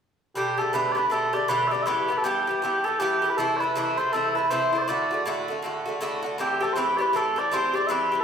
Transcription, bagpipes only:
0.36 0.59 G4 medium
0.59 0.74 A4 medium
0.74 0.92 B4 medium
0.92 0.96 D5 medium
0.96 1.11 B4 medium
1.11 1.34 A4 medium
1.34 1.49 D5 medium
1.49 1.68 B4 medium
1.68 1.72 E5 medium
1.72 1.83 D5 medium
1.83 1.87 E5 medium
1.87 2.17 B4 medium
2.17 2.24 A4 medium
2.24 2.85 G4 medium
2.85 3.00 A4 medium
3.00 3.30 G4 medium
3.30 3.37 B4 medium
3.37 3.57 A4 medium
3.57 3.98 B4 medium
3.57 3.60 D5 medium
3.98 4.13 C5 medium
4.13 4.35 A4 medium
4.35 4.51 B4 medium
4.51 4.78 C5 medium
4.78 4.88 C5 medium
4.78 4.81 D5 medium
4.88 5.23 D5 medium
6.40 6.63 G4 medium
6.63 6.73 A4 medium
6.73 6.78 C5 medium
6.78 6.97 B4 medium
6.97 7.16 B4 medium
6.97 7.01 D5 medium
7.16 7.38 A4 medium
7.38 7.53 D5 medium
7.53 7.75 C5 medium
7.75 7.87 D5 medium
7.87 8.20 B4 medium
7.87 7.90 E5 medium
8.20 8.23 A4 medium

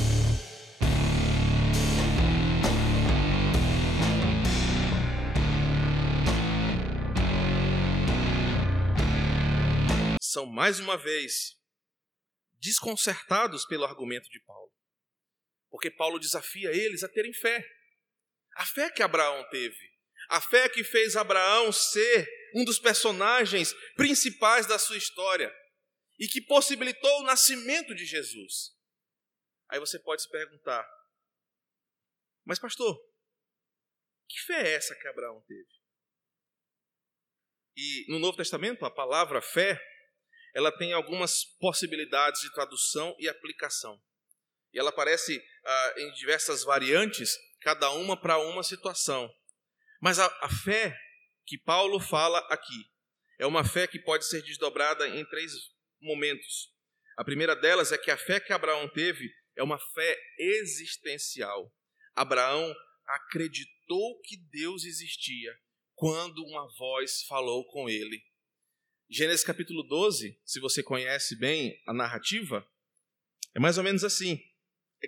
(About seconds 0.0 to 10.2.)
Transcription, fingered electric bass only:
0.00 0.35 D1 medium
0.83 2.14 D1 loud
2.18 2.60 E1 medium
2.64 3.06 D1 medium
3.09 3.51 G1 loud
3.54 3.96 E1 medium
4.00 4.42 A1 medium
4.45 4.87 B0 loud
4.90 5.32 B0 medium
5.35 6.22 D1 medium
6.26 6.68 A1 medium
6.72 7.14 B0 medium
7.17 8.04 F#1 medium
8.08 8.50 B0 loud
8.53 8.95 B0 medium
8.99 9.85 D1 medium
9.89 10.17 A1 medium

